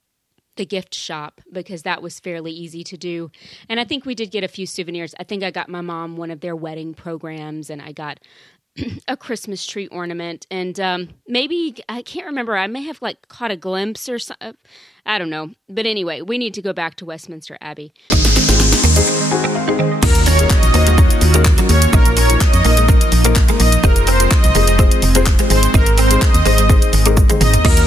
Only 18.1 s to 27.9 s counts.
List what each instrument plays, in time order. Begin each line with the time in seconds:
Already playing: analog synth pad D#3 G#3 C4, grand piano G#3 C4 D#4 G#4, riser
18.12 fm bass G#1, synth pluck D#3, clean electric guitar D#4, kick, snare, shaker
18.25 snare, closed hi-hat, shaker
18.36 synth pluck D#3, clean electric guitar C4, snare, open hi-hat, shaker
18.48 fm bass G#1, grand piano G#3 C4 D#4 F4, synth pluck C4, muted clean electric guitar stroke, snare, closed hi-hat, shaker
18.60 synth pluck D#3, muted clean electric guitar stroke, snare, shaker
18.72 synth pluck D#4, snare, closed hi-hat, shaker
18.83 fm bass D#2, clean electric guitar A#3, open hi-hat, shaker
18.96 grand piano G#3 C4 D#4 G#4, clean electric guitar G#3, synth pluck D#5, closed hi-hat, shaker
19.08 clean electric guitar C4
19.20 synth pluck G#3
19.31 grand piano G#3 C4 D#4 F#4 G#5, muted clean electric guitar stroke
19.44 synth pluck C4, clean electric guitar C4
19.55 grand piano F5, muted clean electric guitar stroke
19.68 grand piano G#3 C4 D#4 G#4, clean electric guitar D#4
19.79 synth pluck D#3, clean electric guitar C4, grand piano D#5
19.91 synth pluck D#5
20.03 fm bass D#2, analog synth pad D#3 A#3 C#4 F4 F#4, grand piano A#3 C#4 D#4 F#4 A#4, clean electric guitar D#4, supersaw synth A#4, kick, crash, impact, shaker
20.15 closed hi-hat, shaker
20.26 clean electric guitar C#4, supersaw synth C#5, open hi-hat, shaker
20.39 grand piano A#3 C#4 D#4 F#4 G#4, muted clean electric guitar stroke, closed hi-hat, shaker
20.50 supersaw synth D#5, muted clean electric guitar stroke, kick, clap, shaker
20.63 fm bass A#1, closed hi-hat, shaker
20.74 fm bass D#2, grand piano A#3 C#4 D#4 F#4 C5, clean electric guitar A#3, supersaw synth D#5, open hi-hat, shaker
20.87 clean electric guitar G#3, closed hi-hat, shaker
20.98 grand piano A#3 C#4 D#4 F#4 C#5, clean electric guitar A#3, kick, shaker
21.10 closed hi-hat, shaker
21.21 fm bass D#2, muted clean electric guitar stroke, open hi-hat, shaker
21.34 clean electric guitar G#3, grand piano A#3 C#4 D#4 F#4 A#4, closed hi-hat, shaker
21.45 kick, clap, shaker
21.58 clean electric guitar F#3, grand piano A#3 C#4 D#4 F#4 A#4, closed hi-hat, shaker
21.69 fm bass D#2, clean electric guitar G#3, supersaw synth C#5, open hi-hat, shaker
21.82 closed hi-hat, shaker
21.93 fm bass A#1, grand piano F3 A#3 D#4 F4 A#4, analog synth pad F3 D#4, clean electric guitar D#4, supersaw synth A#4, kick, shaker
22.05 closed hi-hat, shaker
22.17 clean electric guitar C#4, supersaw synth C#5, open hi-hat, shaker
22.29 grand piano F3 A#3 D#4 F4 A#4, muted clean electric guitar stroke, closed hi-hat, shaker
22.41 supersaw synth D#5, muted clean electric guitar stroke, kick, clap, shaker
22.53 fm bass F2, closed hi-hat, shaker
22.64 fm bass A#1, grand piano F3 A#3 D#4 F4 A#4, clean electric guitar A#3, supersaw synth D#5, open hi-hat, shaker
22.77 clean electric guitar G#3, closed hi-hat, shaker
22.88 grand piano F3 A#3 D#4 F4 A#4, clean electric guitar A#3, kick, shaker
23.01 closed hi-hat, shaker
23.12 fm bass A#1, muted clean electric guitar stroke, open hi-hat, shaker
23.25 grand piano F3 A#3 D#4 F4 A#4, clean electric guitar A#3, closed hi-hat, shaker
23.36 muted clean electric guitar stroke, kick, clap, shaker
23.48 grand piano F3 A#3 D#4 F4 A#4, clean electric guitar G#3, closed hi-hat, shaker
23.60 fm bass A#1, clean electric guitar A#3, supersaw synth D#5, open hi-hat, shaker
23.72 closed hi-hat, shaker
23.83 fm bass F1, grand piano G#3 C4 F4 G#4 C5, analog synth pad G#3 C4, clean electric guitar D#4, supersaw synth A#4, kick, shaker
23.96 closed hi-hat, shaker
24.07 clean electric guitar C4, supersaw synth C5, open hi-hat, shaker
24.20 grand piano G#3 C4 F4 G#4 C5, muted clean electric guitar stroke, closed hi-hat, shaker
24.31 supersaw synth D#5, muted clean electric guitar stroke, kick, clap, shaker
24.44 fm bass C2, closed hi-hat, shaker
24.55 fm bass F1, grand piano G#3 C4 F4 G#4 C5, clean electric guitar A#3, supersaw synth D#5, open hi-hat, shaker
24.67 clean electric guitar G#3, closed hi-hat, shaker
24.79 grand piano G#3 C4 F4 G#4 C5, clean electric guitar C4, kick, shaker
24.91 closed hi-hat, shaker
25.02 fm bass F1, muted clean electric guitar stroke, open hi-hat, shaker
25.15 grand piano G#3 C4 F4 G#4 C5, clean electric guitar A#3, closed hi-hat, shaker
25.26 muted clean electric guitar stroke, kick, clap, shaker
25.39 grand piano G#3 C4 F4 G#4 C5, clean electric guitar G#3, closed hi-hat, shaker
25.50 fm bass G#1, analog synth pad D#3, clean electric guitar G#3, grand piano G#3 C4 D#4 G#4 C5, supersaw synth C5, open hi-hat, shaker
25.63 closed hi-hat, shaker
25.74 fm bass G#1, clean electric guitar D#4, supersaw synth A#4, kick, shaker
25.86 closed hi-hat, shaker
25.98 clean electric guitar C4, supersaw synth C5, open hi-hat, shaker
26.10 grand piano G#3 C4 D#4 G#4 C5, muted clean electric guitar stroke, closed hi-hat, shaker
26.21 supersaw synth D#5, muted clean electric guitar stroke, kick, clap, shaker
26.34 fm bass D#2, closed hi-hat, shaker
26.45 fm bass G#1, grand piano G#3 C4 D#4 G#4 C5, clean electric guitar A#3, supersaw synth D#5, open hi-hat, shaker
26.58 clean electric guitar G#3, closed hi-hat, shaker
26.69 grand piano G#3 C4 D#4 G#4 C5, clean electric guitar A#3, kick, shaker
26.82 closed hi-hat, shaker
26.93 fm bass G#1, muted clean electric guitar stroke, open hi-hat, shaker
27.06 grand piano G#3 C4 D#4 G#4 A#4, clean electric guitar A#3, closed hi-hat, shaker
27.17 muted clean electric guitar stroke, kick, high tom, shaker
27.29 grand piano G#3 C4 D#4 G#4 C5, clean electric guitar G#3, closed hi-hat, mid tom, shaker
27.41 fm bass G#1, clean electric guitar A#3, supersaw synth D#5, mid tom, open hi-hat, shaker
27.54 closed hi-hat, floor tom, shaker
27.64 fm bass D#2, analog synth pad D#3 A#3 C#4 F4 F#4, grand piano A#3 C#4 D#4 F#4 A#4, clean electric guitar D#4, supersaw synth A#4, kick, crash
27.77 closed hi-hat, shaker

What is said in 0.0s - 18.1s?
the gift shop because that was fairly easy to do. And I think we did get a few souvenirs. I think I got my mom one of their wedding programs and I got a Christmas tree ornament. And um, maybe, I can't remember, I may have like caught a glimpse or something. I don't know. But anyway, we need to go back to Westminster Abbey